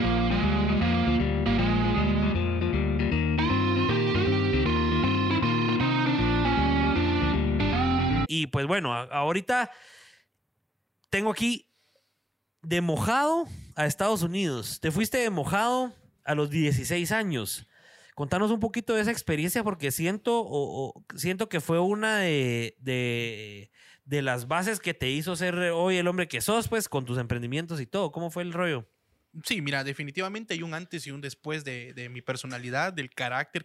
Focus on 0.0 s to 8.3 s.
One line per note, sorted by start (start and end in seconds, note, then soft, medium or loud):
0.00 0.37 A#1 medium
0.00 0.27 A#2 medium
0.00 0.31 A#3 medium
0.04 0.28 F3 medium
0.30 0.41 A#2 medium
0.30 0.41 F3 medium
0.30 0.81 G#3 medium
0.42 0.75 D2 medium
0.42 0.66 A#2 medium
0.42 0.66 G3 medium
0.68 0.79 A#2 medium
0.68 0.80 G3 medium
0.81 1.03 F2 medium
0.81 1.04 A#2 medium
0.81 1.04 F3 medium
0.81 1.17 A#3 medium
1.06 1.17 D2 medium
1.06 1.18 A#2 medium
1.06 1.18 F3 medium
1.19 1.42 D2 medium
1.19 1.43 A#2 medium
1.19 1.43 G3 medium
1.45 1.56 G#1 medium
1.45 1.56 A#2 medium
1.45 1.57 G3 medium
1.45 1.58 A#3 medium
1.58 1.91 A#1 medium
1.58 1.81 A#2 medium
1.58 1.81 F3 medium
1.58 2.31 G#3 medium
1.84 1.95 A#2 medium
1.84 1.95 F3 medium
1.96 2.29 D2 medium
1.96 2.20 A#2 medium
1.96 2.20 G3 medium
2.22 2.33 A#2 medium
2.22 2.33 G3 medium
2.34 2.67 F2 medium
2.34 2.58 A#2 medium
2.34 2.58 F3 medium
2.61 2.72 A#2 medium
2.61 2.72 F3 medium
2.73 3.06 D2 medium
2.73 2.96 A#2 medium
2.73 2.97 G3 medium
2.99 3.10 A#2 medium
2.99 3.10 G3 medium
3.11 3.44 D#2 medium
3.11 3.35 D#3 medium
3.11 3.35 A#3 medium
3.38 3.48 D#3 medium
3.38 3.49 A#3 medium
3.38 3.90 F4 medium
3.50 3.83 G2 medium
3.50 3.73 D#3 medium
3.50 3.73 C4 medium
3.76 3.87 D#3 medium
3.76 3.87 C4 medium
3.88 4.11 A#2 medium
3.88 4.12 D#3 medium
3.88 4.12 A#3 medium
3.88 4.15 G4 loud
4.14 4.25 G2 medium
4.14 4.25 D#3 medium
4.14 4.26 A#3 medium
4.14 4.62 G4 medium
4.26 4.49 G2 medium
4.26 4.50 D#3 medium
4.26 4.50 C4 medium
4.52 4.63 C#2 medium
4.52 4.64 D#3 medium
4.52 4.64 C4 medium
4.65 4.98 D#2 medium
4.65 4.89 D#3 medium
4.65 4.89 A#3 medium
4.65 5.01 F4 loud
4.91 5.02 D#3 medium
4.91 5.02 A#3 medium
5.03 5.36 G2 medium
5.03 5.27 D#3 medium
5.03 5.27 C4 medium
5.03 5.28 F4 loud
5.30 5.41 D#3 medium
5.30 5.41 C4 medium
5.30 5.36 E4 medium
5.42 5.75 A#2 medium
5.42 5.66 D#3 medium
5.42 5.66 A#3 medium
5.42 5.68 F4 loud
5.68 5.79 D#3 medium
5.68 5.79 A#3 medium
5.68 5.74 F4 medium
5.80 6.13 C3 medium
5.80 6.04 D#3 medium
5.80 6.04 C4 medium
5.80 6.06 D#4 medium
6.06 6.17 D#3 medium
6.06 6.18 C4 medium
6.06 6.46 D4 medium
6.18 6.52 A#1 medium
6.18 6.42 A#2 medium
6.18 6.42 F3 medium
6.45 6.55 A#2 medium
6.45 6.56 F3 medium
6.45 6.97 C#4 loud
6.57 6.90 D2 medium
6.57 6.80 A#2 medium
6.57 6.81 G3 medium
6.83 6.94 A#2 medium
6.83 6.94 G3 medium
6.95 7.18 F2 medium
6.95 7.19 A#2 medium
6.95 7.19 F3 medium
6.95 7.31 D4 medium
7.21 7.32 D2 medium
7.21 7.32 A#2 medium
7.21 7.33 F3 medium
7.33 7.56 D2 medium
7.33 7.57 A#2 medium
7.33 7.57 G3 medium
7.59 7.71 G#1 medium
7.59 7.71 A#2 medium
7.59 7.71 G3 medium
7.59 7.73 D4 medium
7.72 8.05 F1 medium
7.72 7.96 F2 medium
7.72 7.96 C3 medium
7.72 8.27 C4 medium
7.98 8.09 F2 medium
7.98 8.10 C3 medium
8.10 8.27 A1 medium
8.10 8.27 F2 medium
8.10 8.27 D3 medium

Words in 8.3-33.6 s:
Y pues bueno, ahorita tengo aquí de mojado a Estados Unidos. Te fuiste de mojado a los 16 años. Contanos un poquito de esa experiencia porque siento, o, o siento que fue una de, de, de las bases que te hizo ser hoy el hombre que sos, pues, con tus emprendimientos y todo. ¿Cómo fue el rollo? Sí, mira, definitivamente hay un antes y un después de, de mi personalidad, del carácter